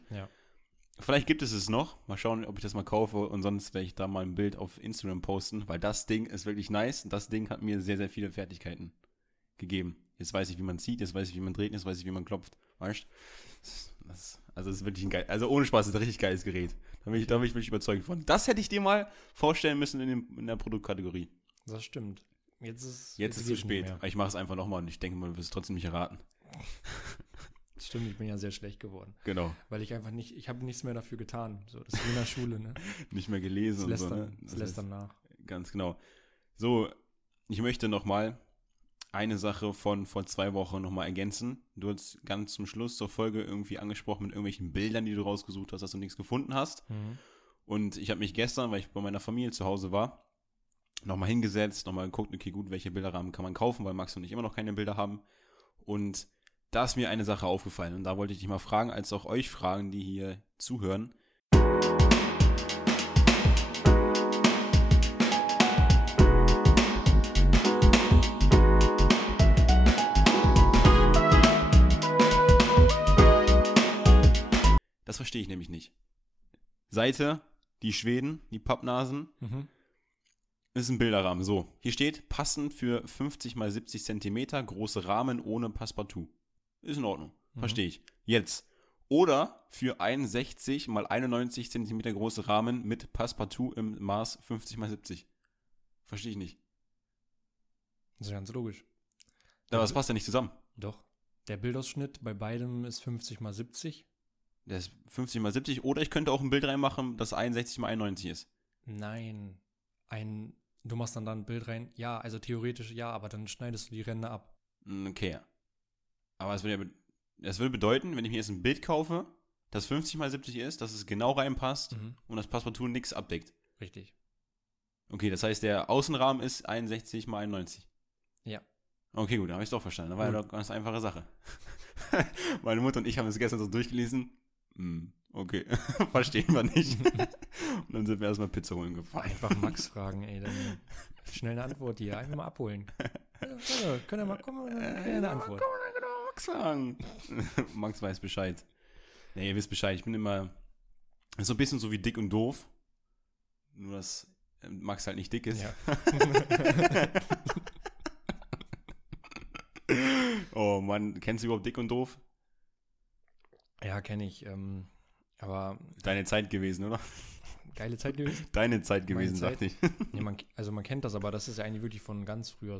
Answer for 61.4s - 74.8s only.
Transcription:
61.52 E2 G#3 B3 D#4 F#4, kick, closed hi-hat
61.82 closed hi-hat
62.00 kick, closed hi-hat
62.11 snare, clap, closed hi-hat
62.40 kick, closed hi-hat
62.58 closed hi-hat
62.69 closed hi-hat
62.87 snare
62.99 closed hi-hat
63.16 kick, closed hi-hat
63.27 snare, clap, closed hi-hat
63.45 kick
63.57 closed hi-hat
63.74 closed hi-hat
63.85 G#3 B3 D#4 F#4, kick, closed hi-hat
64.15 closed hi-hat
64.33 closed hi-hat
64.44 snare, clap, closed hi-hat
64.73 kick, closed hi-hat
64.91 kick, closed hi-hat
65.03 closed hi-hat
65.20 snare
65.32 G#5, closed hi-hat
65.49 closed hi-hat
65.60 F#5, snare, clap, closed hi-hat
65.78 kick
65.90 kick, closed hi-hat
66.08 closed hi-hat
66.18 E1 G#3 B3 D#4 F#4, kick, closed hi-hat
66.48 closed hi-hat
66.65 G#1, kick, closed hi-hat
66.77 snare, clap, closed hi-hat
66.95 G#1
67.06 G#1, kick, closed hi-hat
67.24 closed hi-hat
67.35 F#1, closed hi-hat
67.53 snare
67.64 G#3 B3 D#4 F#4, closed hi-hat
67.82 E1, kick, closed hi-hat
67.93 snare, clap, closed hi-hat
68.11 E2, kick
68.23 closed hi-hat
68.41 G1, closed hi-hat
68.51 G#1 G#3 B3 D#4 F#4, kick, closed hi-hat
68.81 closed hi-hat
68.98 F#1, closed hi-hat
69.10 snare, clap, closed hi-hat
69.28 G#1
69.39 G#1 E5, kick, closed hi-hat
69.57 kick, closed hi-hat
69.68 B1 F#5, closed hi-hat
69.86 snare
69.98 G#5, closed hi-hat
70.15 G#1, closed hi-hat
70.26 G#3 B3 D#4 E4 G#5, snare, clap, closed hi-hat
70.34 F#4
70.44 kick
70.56 F#1 B5, kick, closed hi-hat
70.74 D#1, snare, closed hi-hat
70.84 E1 D#3 G#3 B3 D#4 E4 F#4 G#4, kick, closed hi-hat
71.14 E5, closed hi-hat
71.32 G#1 D#4 E4 G#4, kick, closed hi-hat
71.43 snare, clap, closed hi-hat
71.62 B1
71.73 B1, kick, closed hi-hat
71.90 closed hi-hat
72.02 B4, closed hi-hat
72.20 snare
72.31 E1, closed hi-hat
72.49 E1, kick, closed hi-hat
72.60 snare, clap, closed hi-hat
72.77 E2, kick
72.89 D#5, closed hi-hat
73.07 G1, closed hi-hat
73.17 G#1 G#3 B3 D#4 F#4 G#4, kick, closed hi-hat
73.47 B1, closed hi-hat
73.65 closed hi-hat
73.76 snare, clap, closed hi-hat
74.05 B1 B3 F#4 G#4, kick, closed hi-hat
74.23 kick, closed hi-hat
74.35 closed hi-hat
74.52 G#1, snare
74.64 G#1 B5, closed hi-hat

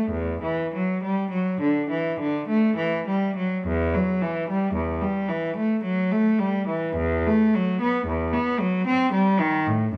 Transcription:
Already playing: A3
0.10 E2
0.42 E3
0.74 F#3
1.03 G3
1.30 F#3
1.60 D3
1.89 E3
2.19 D3
2.48 A3
2.76 E3
3.06 G3
3.36 F#3
3.66 E2
3.94 F#3
4.22 E3
4.49 G3
4.74 E2
5.00 G3
5.28 E3
5.56 A3
5.83 F#3
6.11 A3
6.38 G3
6.67 E3
6.95 E2
7.26 A3
7.54 F#3
7.80 B3
8.06 E2
8.33 B3
8.59 F#3
8.86 C4
9.12 G3
9.40 D#3
9.66 A2
9.92 F#2

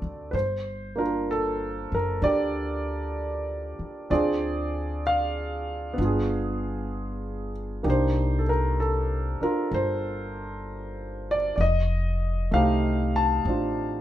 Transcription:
Already playing: C4 D4 F#4 A4 D5
0.02 D2
0.31 G1 B4 C5
0.96 A#3 D4 F4 A#4
1.31 A4
1.92 F#1 A#4
2.21 D2 D4 G4 D5
3.79 muted upright bass stroke
4.10 D2 C4 D4 F4 G#4 D5
5.07 F5
5.94 B3 D4
5.98 G1 F4
6.05 G#4
7.83 C2 A#3 D4 D#4 G4
7.90 C5
8.39 A4
8.49 A#4
8.80 A4
9.41 D4 F4 A#4, muted upright bass stroke
9.71 G1 C5
11.31 D5
11.56 F1 D5
11.61 D#5
12.51 C2 A3 C4 D#4 F5
12.56 G4
13.16 A5
13.45 A1 C4 D4
13.50 F4

